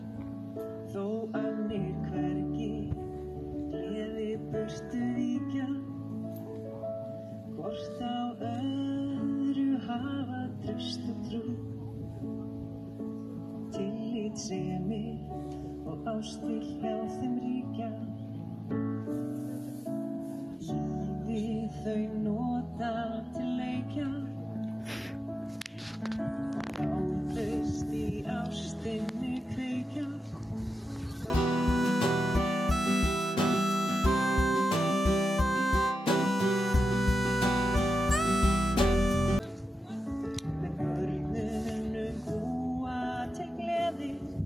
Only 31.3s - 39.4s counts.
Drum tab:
CC |x---------------|----------------|----------------|
SH |--xxx-x-x-xxx-x-|x-x-x-x-x-x-x-x-|x-x-x-x-x-x-x-x-|
SD |---oo-------o---|---oo-------o---|----o-------o---|
BD |o-o---o-o-o-----|o-o---o-o-o-----|o-o---o-o-o-----|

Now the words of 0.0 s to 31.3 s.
Þó annir hvergi gleði burtu víkja hvort á öðru hafa tröst og trú tillitsemi og ástill hjá þeim ríkja. Lífið þau nota til leikja. Álaust í ástinni kveikja.